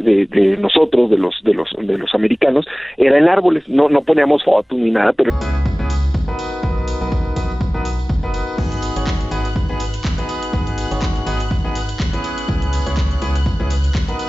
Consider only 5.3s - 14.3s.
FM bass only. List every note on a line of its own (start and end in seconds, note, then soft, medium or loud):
5.41 5.73 C#2 medium
5.79 6.09 C#2 loud
6.14 6.24 C#2 medium
6.63 6.95 B1 loud
7.01 7.31 B1 loud
7.36 7.68 B1 loud
7.74 8.05 B1 loud
8.09 8.41 F#1 loud
8.58 8.90 G#1 loud
8.96 9.26 G#1 medium
9.31 9.63 G#1 loud
9.69 10.00 G#1 loud
10.05 10.14 G#1 medium
10.53 10.85 G#1 loud
10.92 11.22 G#1 medium
11.27 11.58 G#1 loud
11.65 11.95 G#1 loud
12.00 12.09 G#1 medium
12.48 12.80 C#2 loud
12.87 13.17 C#2 medium
13.22 13.53 C#2 loud
13.60 13.90 C#2 loud
13.95 14.04 C#2 medium